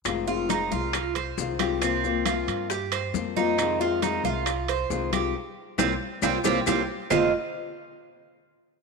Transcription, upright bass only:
X:1
M:4/4
L:1/8
Q:1/4=136
K:Fm
V:1 name="Upright bass" clef=bass
F,,,3 C,,3 C,,2- | C,,3 G,,3 F,,2- | F,,3 C,,3 C,,2 | z2 C,, z C,, C,, C,, z |
F,,, z6 z |]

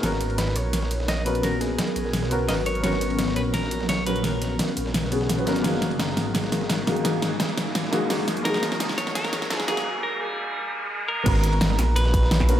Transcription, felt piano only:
X:1
M:4/4
L:1/16
Q:1/4=171
K:F#mix
V:1 name="Felt piano"
[B,CFA]12- [B,CFA]2 [B,CFA]2 | [B,CFA] z8 z [B,CFA]2 [B,CFA]4 | [B,CFA]12- [B,CFA]2 [B,CFA]2 | [B,CFA] z8 z [B,CFG]3 [B,CFB] [B,CFA]2 |
[A,DFG]12- [A,DFG]2 [A,DFG]2 | [A,DFG] z8 z [A,DFG]2 [A,DFG]4 | [A,DFG]12- [A,DFG]2 [A,DFG]2 | z16 |
[B,CFa]12- [B,CFa]2 [B,CFA]2 |]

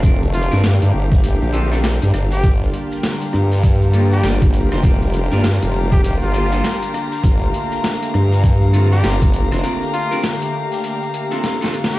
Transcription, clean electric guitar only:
X:1
M:4/4
L:1/16
Q:"Swing 16ths" 1/4=100
K:Gm
V:1 name="Clean electric guitar"
[CDFB] z2 [CDFB] z6 [CDFA] [CDFA] z4 | z8 z2 [B,DFA]2 [B,DFG]3 [B,DFc] | [B,DFB] z2 [B,DFB] z6 [B,DFA] [B,DFA] z4 | z8 z2 [CDFA]2 [CDFG]3 [CDFc] |
[CDFB] z2 [CDFB] z6 z [CDFA]2 [CDFA] z2 |]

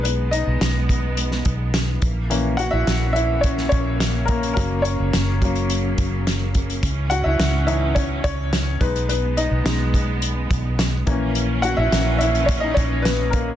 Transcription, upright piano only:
X:1
M:4/4
L:1/16
Q:1/4=106
K:G#m
V:1 name="Upright piano"
[B,B]2 [Dd]8 z6 | z2 [Ff] [Ee]3 [Ee]2 [Cc]2 [Cc]4 [A,A]2 | A2 [Cc]8 z6 | z2 [Ff] [Ee]3 [Ee]2 [Cc]2 [Cc]4 B2 |
[B,B]2 [Dd]8 z6 | z2 [Ff] [Ee]3 [Ee]2 c [Dd] [Cc]2 [B,B]2 [A,A]2 |]
V:2 name="Upright piano"
[G,B,D]4 z12 | [E,A,C]16 | [F,A,C]6 [F,A,C]2 z8 | z6 [E,CD]6 z2 [G,B,D]2 |
z4 [G,B,D]2 z8 [E,A,C]2- | [E,A,C]4 [E,A,C]2 z8 z2 |]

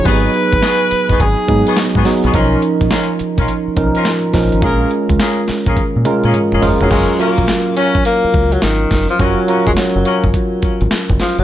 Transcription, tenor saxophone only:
X:1
M:4/4
L:1/16
Q:"Swing 16ths" 1/4=105
K:Bbphr
V:1 name="Tenor saxophone" clef=bass
c8 A4 z4 | z16 | z12 z2 F, G, | A,2 B,4 D2 B,3 G, E,3 F, |
G,3 A, G,4 z6 F, G, |]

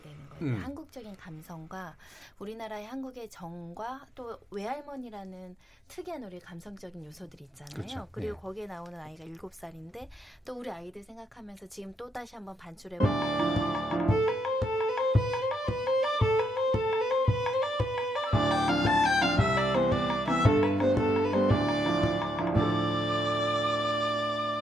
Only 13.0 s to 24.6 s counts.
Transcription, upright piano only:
X:1
M:6/8
L:1/8
Q:3/8=113
K:Ddor
V:1 name="Upright piano"
[D,,,D,,]2 [F,DE]2 z [F,DE] | z6 | z6 | z6 |
z6 | [D,,,D,,]2 [F,CD]2 z [F,CD] | C,,2 [E,B,C]2 z [E,B,C] | [G,,,G,,]2 [G,A,B,]2 z [G,A,B,] |
[D,,,D,,]2 [F,DE]2 z [F,DE] | [D,,A,,F,DEA]6- | [D,,A,,F,DEA]6 |]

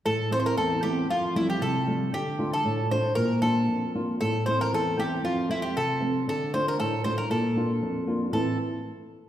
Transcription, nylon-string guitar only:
X:1
M:2/4
L:1/8
Q:1/4=116
K:Aphr
V:1 name="Nylon-string guitar"
A,, [A,CE] E,, [A,CE] | F,, [F,G,A,] C, [F,G,A,] | D, [A,DF] A,, [A,DF] | B,, [B,DF] F,, [B,DF] |
A,, [A,CE] E,, [A,CE] | F,, [F,A,C] C, [F,A,C] | D, [A,DF] A,, [A,DF] | B,, [B,DF] F,, [B,DF] |
[A,,E,A,CE] z3 |]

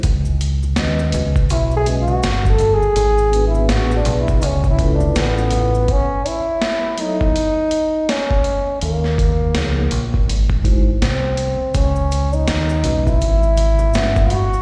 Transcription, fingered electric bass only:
X:1
M:4/4
L:1/16
Q:"Swing 16ths" 1/4=82
K:F#dor
V:1 name="Fingered electric bass" clef=bass
C,,4 D,,2 C,,2 B,,,4 =G,,,3 z | G,,,4 A,,,2 B,,,2 C,,4 A,,,4 | z16 | D,,4 C,,2 ^A,,,2 G,,,4 ^B,,,3 z |
C,,4 D,,2 B,,,2 G,,,4 =G,,,3 z |]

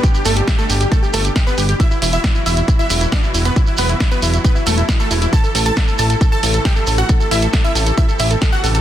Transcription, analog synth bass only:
X:1
M:4/4
L:1/8
Q:1/4=136
K:Em
V:1 name="Analog synth bass" clef=bass
z G,,, z G,,, z G,,, z G,,, | z E,,, z E,,, z E,,, z E,,, | z E,,, z E,,, z E,,, z E,,, | z A,,, z A,,, z A,,, z A,,, |
z A,,, z A,,, z A,,, z A,,, |]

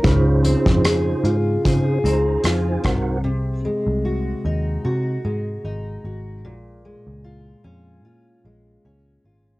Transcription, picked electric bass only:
X:1
M:4/4
L:1/16
Q:"Swing 16ths" 1/4=75
K:Db
V:1 name="Picked electric bass" clef=bass
D,,3 F,,3 A,,2 D,2 D,,2 F,,2 C,,2- | C,,3 C,,3 E,,2 C,2 A,,2 A,,,2 A,,,2 | B,,,3 D,,3 F,,2 B,,2 B,,,2 D,,2 A,,,2 |]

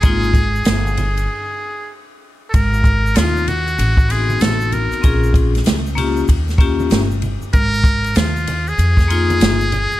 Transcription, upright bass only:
X:1
M:4/4
L:1/16
Q:"Swing 16ths" 1/4=96
K:Ab
V:1 name="Upright bass" clef=bass
A,,,4 G,,,4 z8 | A,,,4 E,,4 =A,,,4 A,,,3 z | B,,,4 D,,4 E,,4 G,,,3 z | A,,,4 E,,4 F,,4 G,,,3 z |]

